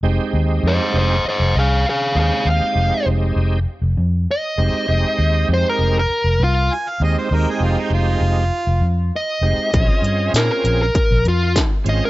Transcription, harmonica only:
\new Staff \with { instrumentName = "Harmonica" } { \time 4/4 \key f \minor \tempo 4 = 99 r1 | r1 | r2. aes''16 f''16 ees''16 c''16 | bes'16 aes'16 f'16 ees'16 f'4.~ f'16 r4 r16 |
r1 | }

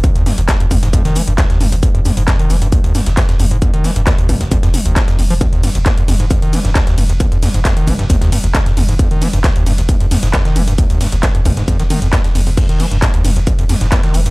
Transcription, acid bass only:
\new Staff \with { instrumentName = "Acid bass" } { \clef bass \time 4/4 \key f \minor \tempo 4 = 134 ees,16 ees,16 g,16 ees,16 f,16 f,16 f,16 aes,16 f,16 ees16 f16 g,16 ees,16 ees,16 g,16 ees,16 | f,16 f,16 f,16 aes,16 f,16 ees16 f16 g,16 ees,16 ees,16 g,16 ees,16 f,16 f,16 f,16 aes,16 | f,16 ees16 f16 g,16 ees,16 ees,16 g,16 ees,16 f,16 f,16 f,,16 ees,16 f,,16 f,16 f,16 f16 | ees,16 ees,16 g,16 ees,16 f,16 f,16 f,16 aes,16 f,16 ees16 f16 g,16 ees,16 ees,16 g,16 ees,16 |
f,16 f,16 f,16 aes,16 f,16 ees16 f16 g,16 ees,16 ees,16 g,16 ees,16 f,16 f,16 f,16 aes,16 | f,16 ees16 f16 g,16 ees,16 ees,16 g,16 ees,16 f,16 f,16 f,16 aes,16 f,16 ees16 f16 g,16 | ees,16 ees,16 g,16 ees,16 f,16 f,16 f,16 aes,16 f,16 ees16 ees16 f,16 f,16 f,16 f,16 f,16 | f,16 ees16 f16 g,16 aes,16 ees,16 g,16 ees,16 f,16 f,16 f,16 aes,16 f,16 ees16 f16 g,16 | }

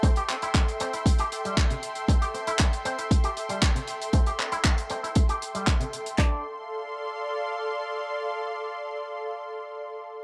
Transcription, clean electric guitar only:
\new Staff \with { instrumentName = "Clean electric guitar" } { \time 4/4 \key d \minor \tempo 4 = 117 c'16 g'16 c'16 e'16 r8 c'16 e'16 r16 g'16 r16 g16 r16 c16 r8 | c'16 g'16 c'16 e'16 r8 c'16 e'16 r16 g'16 r16 g16 r16 c16 r8 | c'16 g'16 c'16 e'16 r8 c'16 e'16 r16 g'16 r16 g16 r16 c16 r8 | d'8 r2. r8 |
r1 | }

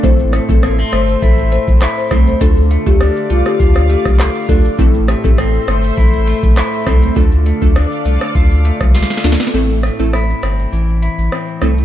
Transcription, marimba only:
\new Staff \with { instrumentName = "Marimba" } { \time 4/4 \key a \phrygian \tempo 4 = 101 c''8 r16 a'16 r8 c''16 c''16 a'16 r16 c''16 r8 c''16 r16 c''16 | a'8 r16 g'16 r8 f'16 g'16 f'16 r16 g'16 r16 a'16 r16 a'16 r16 | r1 | r1 |
r1 | }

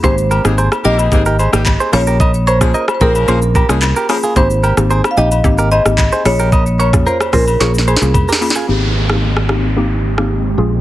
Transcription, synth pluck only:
\new Staff \with { instrumentName = "Synth pluck" } { \time 4/4 \key aes \major \tempo 4 = 111 <bes c' ees' g'>8. <bes c' ees' g'>8. <bes c' ees' g'>8 <bes c' ees' g'>16 r8 <bes c' ees' g'>16 r8 <bes des' f' aes'>8 | r8. <bes des' f' aes'>8. <bes des' f' aes'>8 <bes des' f' aes'>16 r8 <bes des' f' aes'>16 r8 <bes des' f' aes'>16 r16 | <bes c' ees' g'>8. <bes c' ees' g'>8. <bes c' ees' g'>8 <bes c' ees' g'>16 r8 <bes c' ees' g'>16 r8 <bes des' f' aes'>16 r16 | r8. <bes des' f' aes'>8. <bes des' f' aes'>8 <bes des' f' aes'>16 r8 <bes des' f' aes'>16 r8 <bes des' f' aes'>16 r16 |
<bes c' ees' g'>8. <bes c' ees' g'>8. <bes c' ees' g'>8 <bes c' ees' g'>16 r8 <bes c' ees' g'>16 r8 <bes des' f' aes'>16 r16 | }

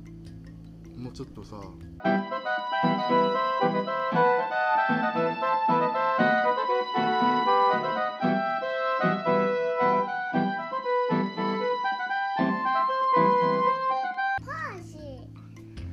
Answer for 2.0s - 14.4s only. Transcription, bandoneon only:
\new Staff \with { instrumentName = "Bandoneon" } { \time 4/4 \key e \minor \tempo 4 = 116 << { g''8 e''16 fis''8 g''8 fis''16 e''8 e''8 b'16 dis''16 e''8 | fis''8 e''16 fis''8 g''8 fis''16 e''8 e''8 e''16 dis''16 e''8 | fis''8 dis''16 c''16 b'8 a'4 b'8 fis''16 e''16 fis''8 | g''8. e''8. fis''8 e''4 fis''16 e''16 fis''8 |
g''8 e''16 c''16 b'8 a'8 a'8 b'8 g''16 fis''16 g''8 | a''8 g''16 e''16 c''8 b'4 c''8 g''16 fis''16 g''8 | } \\ { e''8 c''16 dis''8 e''8 dis''16 b'8 c''8 g'16 b'16 c''8 | b'8 c''16 dis''8 e''8 dis''16 b'8 c''8 b'16 b'16 c''8 | dis''8 b'16 a'16 fis'8 fis'4 g'8 dis''16 c''16 dis''8 | e''8. c''8. dis''8 b'4. r8 |
r1 | r1 | } >> }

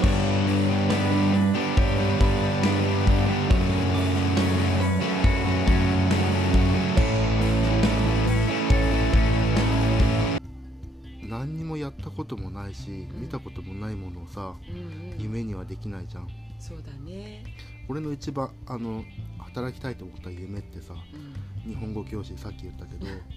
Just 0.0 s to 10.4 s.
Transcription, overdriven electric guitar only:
\new Staff \with { instrumentName = "Overdriven electric guitar" } { \time 4/4 \key g \lydian \tempo 4 = 69 <g, d g b d'>8 <d g b d'>8 <g, d g b d'>16 <g b d'>8 <g b d'>8 <g b d'>16 <d g b d'>8 <g, d g b d'>8 <d g b d'>16 <g b d'>16 | <fis, cis fis a cis'>8 <cis fis a cis'>8 <fis, cis fis a cis'>16 <fis a cis'>8 <fis a cis'>8 <fis a cis'>16 <cis fis a cis'>8 <fis, cis fis a cis'>8 <cis fis a cis'>16 <fis a cis'>16 | <a, e a cis' e'>8 <e a cis' e'>8 <a, e a cis' e'>16 <a cis' e'>8 <a cis' e'>8 <a cis' e'>16 <e a cis' e'>8 <a, e a cis' e'>8 <e a cis' e'>16 <a cis' e'>16 | }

